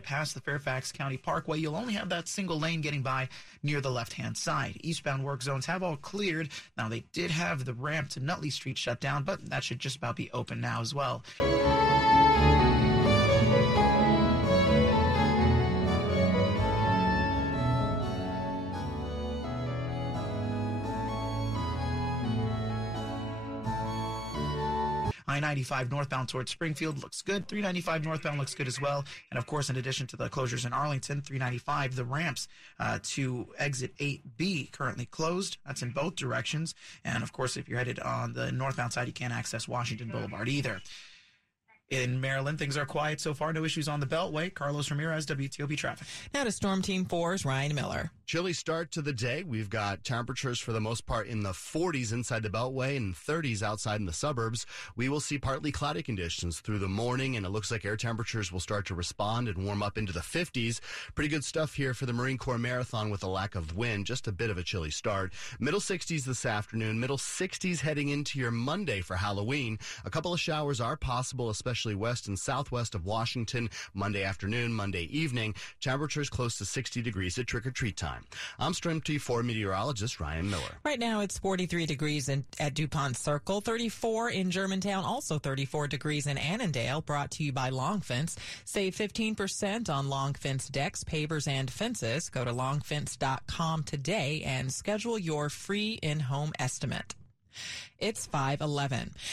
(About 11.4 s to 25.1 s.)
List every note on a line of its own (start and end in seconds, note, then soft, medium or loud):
11.40 11.50 C#2 medium
11.40 11.50 C#3 medium
11.40 11.63 C#3 medium
11.40 12.29 A3 medium
11.40 12.29 C#4 medium
11.40 12.30 E4 medium
11.40 11.52 E4 medium
11.40 11.65 C#5 loud
11.40 11.50 C#5 loud
11.40 11.64 C#6 loud
11.54 11.65 C#4 medium
11.65 11.73 C#2 medium
11.65 11.73 C#3 medium
11.65 11.86 C#3 medium
11.65 11.77 E4 medium
11.65 12.33 A4 loud
11.65 12.36 A4 loud
11.65 12.35 A5 loud
11.77 11.88 C#4 medium
11.88 11.97 C#2 medium
11.88 11.96 C#3 medium
11.88 12.09 C#3 medium
11.88 11.99 E4 medium
12.00 12.11 C#4 medium
12.12 12.21 C#2 medium
12.12 12.33 C#3 medium
12.12 12.20 C#3 medium
12.12 12.24 E4 medium
12.24 12.35 C#4 medium
12.30 12.55 A3 medium
12.30 13.01 F#4 medium
12.30 12.58 G#5 loud
12.35 12.56 D2 loud
12.35 12.56 D3 medium
12.35 12.57 D3 loud
12.35 13.01 A3 loud
12.35 12.60 G#4 loud
12.35 12.58 G#4 loud
12.58 12.81 B1 medium
12.58 12.79 B2 medium
12.58 12.82 B2 medium
12.58 13.05 F#4 loud
12.58 13.06 F#4 loud
12.58 13.05 F#5 loud
12.81 13.04 A1 medium
12.81 13.02 A2 medium
12.81 13.05 A2 medium
13.00 13.70 G#3 medium
13.00 13.71 B3 medium
13.00 13.72 F#4 medium
13.04 13.28 G#1 medium
13.04 13.26 G#2 medium
13.04 13.27 G#2 loud
13.04 13.40 B3 loud
13.04 13.28 D5 loud
13.04 13.13 D5 loud
13.04 13.28 D6 loud
13.28 13.51 E1 medium
13.28 13.51 E2 medium
13.28 13.49 E2 medium
13.28 13.36 C#5 loud
13.28 13.54 C#5 loud
13.28 13.52 C#6 loud
13.40 13.75 A3 medium
13.51 13.59 D2 medium
13.51 13.60 D2 medium
13.51 13.73 D2 medium
13.51 13.59 B4 loud
13.51 13.77 B4 loud
13.51 13.74 B5 loud
13.72 13.98 C#2 loud
13.72 13.96 G#3 medium
13.72 14.45 G#3 medium
13.72 14.43 C#4 medium
13.72 14.43 E4 medium
13.72 13.97 G#4 loud
13.72 13.84 G#4 loud
13.72 13.98 G#5 loud
13.77 13.97 C#2 medium
13.98 14.22 D2 medium
13.98 14.20 D2 medium
13.98 14.44 E4 medium
13.98 14.45 E4 loud
13.98 14.45 E5 loud
14.21 14.45 E1 medium
14.21 14.45 E2 medium
14.21 14.44 E2 medium
14.42 14.68 F#1 medium
14.42 14.68 F#2 medium
14.42 14.66 A3 medium
14.42 15.15 A3 medium
14.42 14.67 C#4 medium
14.42 15.13 E4 medium
14.42 14.68 C#5 loud
14.42 14.68 C#6 loud
14.46 14.67 F#2 medium
14.46 14.70 C#5 loud
14.67 14.91 D2 medium
14.67 14.92 D2 medium
14.67 14.90 D2 medium
14.67 14.93 B4 loud
14.67 14.92 B4 medium
14.67 14.91 B5 loud
14.92 15.15 E1 medium
14.92 15.15 E2 medium
14.92 15.13 E2 medium
14.92 15.16 A4 loud
14.92 15.15 A5 loud
15.12 15.39 D2 medium
15.12 15.37 A3 medium
15.12 15.86 A3 medium
15.12 15.84 B3 medium
15.12 15.85 F#4 medium
15.12 15.38 G#4 loud
15.12 15.22 G#4 loud
15.12 15.39 G#5 loud
15.16 15.37 D2 medium
15.38 15.62 E1 medium
15.38 15.62 E2 medium
15.38 15.61 E2 medium
15.38 15.86 F#4 medium
15.38 15.86 F#5 loud
15.63 15.86 F#1 medium
15.63 15.87 F#2 medium
15.63 15.85 F#2 medium
15.84 16.11 E1 medium
15.84 16.11 E2 medium
15.84 16.09 G#3 medium
15.84 16.59 G#3 medium
15.84 16.10 B3 medium
15.84 16.57 E4 medium
15.84 16.11 D5 loud
15.84 15.95 D5 loud
15.84 15.95 D6 loud
15.89 16.09 E2 medium
16.10 16.34 F#1 medium
16.10 16.34 F#2 medium
16.10 16.33 F#2 medium
16.10 16.34 C#5 medium
16.10 16.19 C#5 medium
16.10 16.34 C#6 loud
16.34 16.42 G#1 medium
16.34 16.43 G#2 medium
16.34 16.57 G#2 medium
16.34 16.42 B4 medium
16.34 16.59 B4 medium
16.34 16.58 B5 loud
16.55 16.82 A1 medium
16.55 16.82 A2 medium
16.55 17.97 A3 medium
16.55 17.98 C#4 medium
16.55 17.80 C#4 medium
16.55 17.98 E4 medium
16.55 17.78 A5 loud
16.60 16.81 A2 medium
16.60 17.30 A4 medium
16.60 17.77 A4 medium
16.82 17.07 F#1 medium
16.82 17.06 F#2 medium
16.82 17.05 F#2 medium
17.06 17.31 D2 medium
17.06 17.28 D2 medium
17.30 17.54 C#2 medium
17.30 17.53 C#2 medium
17.30 17.54 C#5 medium
17.54 17.78 E1 medium
17.54 17.78 E2 medium
17.54 17.77 E2 medium
17.54 18.01 E5 medium
17.78 17.87 G#1 medium
17.78 17.86 G#2 medium
17.78 18.00 G#2 medium
18.02 18.69 F#1 medium
18.02 18.69 F#2 medium
18.02 18.69 F#2 soft
18.02 18.69 A3 soft
18.02 18.70 C#4 soft
18.02 18.70 F#4 soft
18.02 18.70 A4 soft
18.02 18.70 C#5 soft
18.02 18.26 F#5 medium
18.25 18.72 A5 medium
18.72 19.42 D2 soft
18.72 19.40 D2 soft
18.72 19.43 D2 soft
18.72 19.42 B3 soft
18.72 19.40 B3 soft
18.72 19.40 D4 soft
18.72 19.41 F#4 soft
18.72 19.44 B4 soft
18.72 19.44 D5 soft
18.72 18.80 G#5 medium
18.98 19.45 F#5 medium
19.43 20.12 E1 medium
19.43 20.12 E2 medium
19.43 20.10 E2 soft
19.43 20.14 C#4 soft
19.43 20.12 G#4 medium
19.43 20.82 B4 medium
19.43 19.67 E5 medium
19.66 19.89 D5 medium
19.90 20.16 F#5 medium
20.13 20.84 G#1 medium
20.13 20.84 G#2 medium
20.13 20.80 G#2 soft
20.13 20.84 B3 medium
20.13 20.65 B3 soft
20.13 20.65 D4 soft
20.13 20.65 E4 soft
20.13 20.81 E4 soft
20.13 20.37 E5 medium
20.37 20.85 G#5 medium
20.82 21.52 A1 medium
20.82 21.52 A2 medium
20.82 21.50 A2 soft
20.82 21.50 A3 soft
20.82 21.50 C#4 soft
20.82 21.54 C#4 soft
20.82 21.52 E4 soft
20.82 21.51 E4 soft
20.82 22.21 C#5 medium
20.82 21.09 A5 medium
21.07 21.56 C#6 medium
21.53 22.24 E1 medium
21.53 22.24 E2 medium
21.53 22.20 E2 soft
21.53 22.24 B3 medium
21.53 22.20 B3 soft
21.53 22.20 D4 soft
21.53 22.21 E4 soft
21.53 22.24 G#4 medium
21.53 21.77 B5 medium
21.78 22.26 G#5 medium
22.23 22.92 A1 medium
22.23 22.92 A2 medium
22.23 22.90 A2 soft
22.23 22.92 A3 medium
22.23 22.94 F#4 medium
22.23 22.92 C#5 medium
22.23 22.47 F#5 medium
22.47 22.71 E5 medium
22.70 22.96 G#5 medium
22.93 23.62 A2 medium
22.93 23.62 A3 medium
22.93 23.45 A3 soft
22.93 23.64 C#4 medium
22.93 23.45 C#4 soft
22.93 23.63 E4 medium
22.93 23.46 E4 soft
22.93 23.64 A4 medium
22.93 23.18 F#5 medium
23.64 24.30 A1 medium
23.64 24.30 A2 medium
23.64 24.30 A2 soft
23.64 24.30 A3 medium
23.64 24.30 A3 soft
23.64 24.30 C#4 soft
23.64 24.30 E4 medium
23.64 24.31 E4 soft
23.64 24.30 C#5 medium
23.64 23.86 A5 medium
23.87 24.35 C#6 medium
24.33 25.00 D2 medium
24.33 25.00 D3 medium
24.33 25.00 D3 soft
24.33 25.03 A3 medium
24.33 25.00 A3 soft
24.33 25.01 D4 soft
24.33 25.02 F#4 medium
24.33 25.01 F#4 soft
24.33 25.02 D5 medium
24.33 24.57 B5 medium
24.57 25.06 A5 medium
25.03 25.11 G#1 medium
25.03 25.11 G#2 medium
25.03 25.11 G#2 soft
25.03 25.11 G#3 medium
25.03 25.11 G#3 soft
25.03 25.11 D4 soft
25.03 25.11 F#4 medium
25.03 25.11 F#4 soft
25.03 25.11 D5 medium
25.03 25.11 G#5 medium